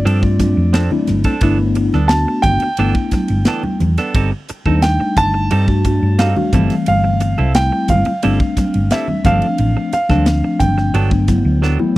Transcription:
Already playing: D5
0.05 G2 F3 C4 D4 A4, ride
0.22 A3 C4 D4 F4, muted clean electric guitar stroke, kick
0.39 A3 C4 D4 F4, muted clean electric guitar stroke, kick, snare, hi-hat pedal, ride, high conga
0.57 F2
0.73 F3 C4 D4 A4, snare, ride
0.91 A3 C4 D4 E4, muted fingered electric bass stroke, muted clean electric guitar stroke, high conga, low conga
1.07 G1, snare, hi-hat pedal, ride, high conga, low conga
1.24 C4 D4 A4, kick, ride
1.41 G1 E3 A3 B3 D4 E4 A4, kick, ride
1.59 muted clean electric guitar stroke
1.75 muted clean electric guitar stroke, hi-hat pedal, ride
1.93 D2 B3 D4 A4, snare, high conga
2.08 A3 B3 F#4 A5, muted clean electric guitar stroke, snare, ride
2.12 D4
2.28 muted clean electric guitar stroke
2.42 G1 G5, kick, hi-hat pedal, ride, high conga, low conga
2.60 muted clean electric guitar stroke, ride
2.77 G1 E3 A3 B3 D4 E4 A4, ride
2.95 kick
3.11 muted fingered electric bass stroke, muted clean electric guitar stroke, kick, snare, hi-hat pedal, ride, high conga
3.28 G1, ride
3.45 E3 B3 D4 A4, snare, ride
3.63 muted clean electric guitar stroke, muted fingered electric bass stroke, high conga, low conga
3.80 E2, hi-hat pedal, ride, high conga, low conga
3.98 B3 D4 A4, snare, ride
4.15 G1 G3 C4 D#4 A4, kick, ride
4.32 muted clean electric guitar stroke
4.49 muted clean electric guitar stroke, muted fingered electric bass stroke, hi-hat pedal, ride
4.66 D#2 G3 A3 C4 D4 D#4 A4, kick, high conga
4.82 G5, muted clean electric guitar stroke, snare, ride
5.00 muted clean electric guitar stroke
5.16 G1 A5, kick, hi-hat pedal, ride, high conga, low conga
5.34 muted clean electric guitar stroke
5.51 G2 G3 C4 D#4 A4, ride
5.68 G3 A3 D4 F#4, muted clean electric guitar stroke, kick
5.85 G3 A3 D4 F#4, muted clean electric guitar stroke, kick, hi-hat pedal, ride
6.02 G2
6.19 G3 C4 D#4 A4 F5, snare, ride
6.36 G3 A3 D4 F#4, muted fingered electric bass stroke, high conga, low conga
6.53 G1 E3 G3 A3 C4 E4 A4, kick, hi-hat pedal, ride, high conga, low conga
6.70 snare, ride
6.86 G1 F5, ride
7.04 muted clean electric guitar stroke
7.20 muted clean electric guitar stroke, hi-hat pedal, ride
7.38 C2 C4 E4 A4, high conga
7.55 G3 A3 C4 E4 G5, muted clean electric guitar stroke, snare, ride
7.72 muted clean electric guitar stroke
7.88 G1 F5, kick, hi-hat pedal, ride, high conga, low conga
8.05 muted clean electric guitar stroke, ride
8.22 G1 G3 A3 C4 D4 E4 A4, ride
8.40 muted clean electric guitar stroke, kick
8.57 muted fingered electric bass stroke, muted clean electric guitar stroke, kick, snare, hi-hat pedal, ride, high conga
8.74 G1, ride
8.91 G3 C4 E4 A4 E5, snare, ride
9.08 muted clean electric guitar stroke, muted fingered electric bass stroke, high conga, low conga
9.24 G1 F3 A3 C4 D4 A4 F5, kick, hi-hat pedal, ride, high conga, low conga
9.42 ride
9.58 A1, ride
9.77 muted clean electric guitar stroke
9.93 F5, muted fingered electric bass stroke, muted clean electric guitar stroke, hi-hat pedal, ride
10.09 D2 F3 A3 C4 D4 A4, kick, snare, high conga
10.26 muted clean electric guitar stroke, snare, ride
10.44 muted clean electric guitar stroke
10.60 G1 G5, kick, hi-hat pedal, ride, high conga, low conga
10.77 muted clean electric guitar stroke, snare
10.94 G1 F#3 B3 D4 A4, ride
11.11 F#3 A3 B3 D4, muted clean electric guitar stroke, kick
11.28 F#3 A3 B3 E4, muted clean electric guitar stroke, kick, snare, hi-hat pedal, ride, high conga
11.45 D2
11.62 F#3 B3 D4 A4, snare
11.79 F#3 A3 B3 E4, muted clean electric guitar stroke, low conga

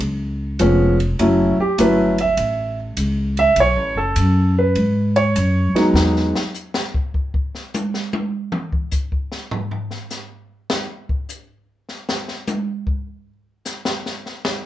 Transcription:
0.00 C#2, kick, ride
0.59 F1 F3 G#3 B3 C#4, kick, hi-hat pedal, ride
1.00 ride
1.19 F#1 F#3 A3 C#4 E4, kick, ride
1.58 G4, muted upright bass stroke
1.78 G1 F#3 A3 C#4 E4 B4, kick, hi-hat pedal, ride
2.18 E5, ride
2.37 A1, kick, ride
2.97 C#2, kick, hi-hat pedal, ride
3.37 E5, ride
3.56 B1, kick, ride
3.60 C#5
3.75 A1
3.95 F#1 A4
4.16 F#2, hi-hat pedal, ride
4.59 B4
4.75 G#2, kick, ride
5.16 C#5, ride
5.36 F#2, kick, hi-hat pedal, ride
5.73 F#3 G#3 B3 D#4, muted upright bass stroke, snare, ride
5.93 E2, snare
6.16 snare
6.36 snare
6.54 hi-hat pedal
6.74 snare
6.94 kick
7.14 kick
7.34 kick
7.55 snare
7.74 hi-hat pedal, high tom
7.94 snare
8.13 high tom
8.52 mid tom
8.72 kick
8.91 kick, hi-hat pedal
9.12 kick
9.32 snare
9.51 floor tom
9.71 floor tom
9.91 snare
10.10 snare, hi-hat pedal
10.70 snare
11.09 kick
11.29 hi-hat pedal
11.89 snare
12.09 snare
12.28 snare
12.47 hi-hat pedal, high tom
12.87 kick
13.65 snare, hi-hat pedal
13.85 snare
14.06 snare
14.26 snare
14.45 snare

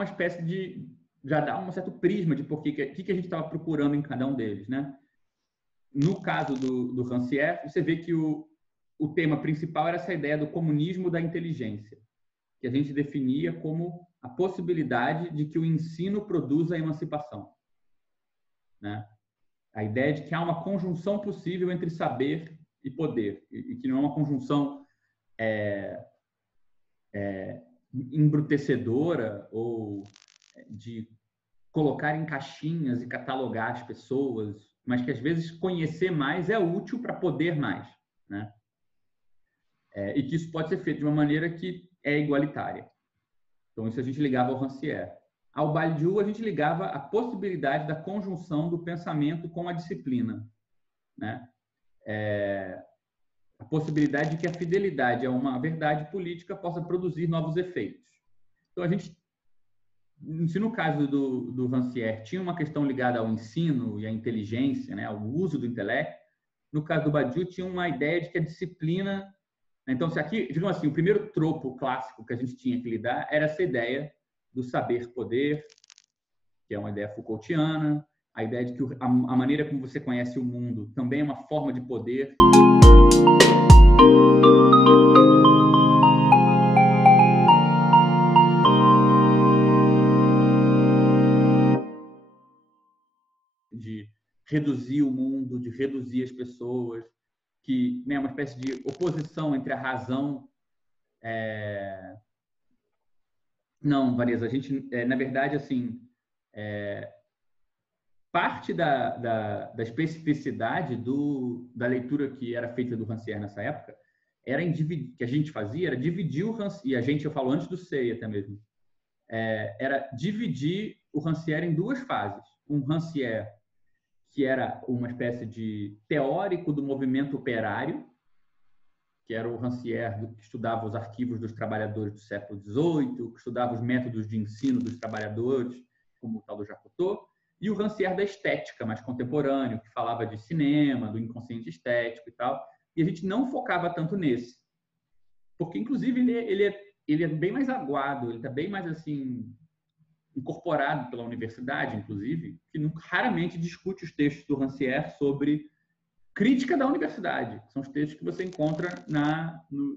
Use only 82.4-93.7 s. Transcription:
Already playing: C3 F3 G#3 F4 G#4
82.40 C6
82.53 G#3 C4 F4 G#4 G#5, closed hi-hat
82.82 D3 A#3 D4 F4 A#4 C6, kick, closed hi-hat
83.11 closed hi-hat
83.27 A#5
83.40 cross-stick, snare, closed hi-hat
83.70 A#5, kick, closed hi-hat
83.99 C3 G3 C4 D#4 G4 A#4 C6
84.43 C4 D#4 G4 A#4 D6
84.73 D#6
84.86 C4 D#4 G4 A#4 C6
85.15 D#3 G#3 C4 D#4 G#4 C5 D#6
85.45 C6
85.74 C6
86.03 A#5
86.32 F3 G#3 F4 G#5
86.76 G5
87.06 G5
87.19 G#5
87.48 D3 A#3 F4 A#5
87.93 A#5
88.36 A#5
88.65 C3 G3 A#3 D#4 C6

